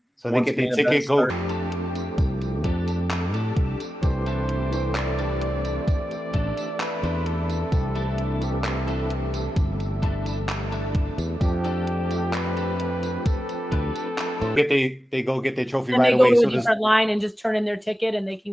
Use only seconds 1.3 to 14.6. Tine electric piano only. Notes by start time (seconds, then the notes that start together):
Already playing: F3 A3 C4 D4 G4
4.02 E3 A3 C4 D4 G4
4.71 E3 A3 C4 D4 G4
7.71 E3 A3 C4 D4 G4
8.40 E3 A3 C4 D4 G4
11.40 F3 A3 C4 D4 G4
12.09 F3 A3 C4 D4 G4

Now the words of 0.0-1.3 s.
So they get their the ticket, go starts.